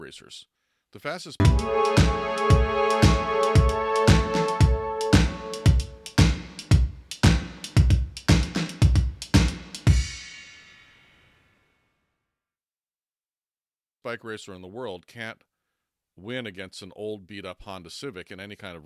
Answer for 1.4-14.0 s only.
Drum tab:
CC |----------------|----------------|----------------|----------------|
HH |xx-xx--xx--xx--x|xx-xx--xx--xx--x|xx-xx--xx--xx--x|xx-xxx-xxx-xxx-x|
SD |----o-------o---|----o-o-----o---|----o-------o---|----o-o-----o---|
BD |o---o---o---o---|o---o---o---o---|o---o---o---o---|oo--o---oo--o---|

CC |x---------------|----------------|
HH |----------------|----------------|
SD |----------------|----------------|
BD |o---------------|----------------|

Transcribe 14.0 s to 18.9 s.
bike racer in the world can't win against an old beat up Honda Civic in any kind of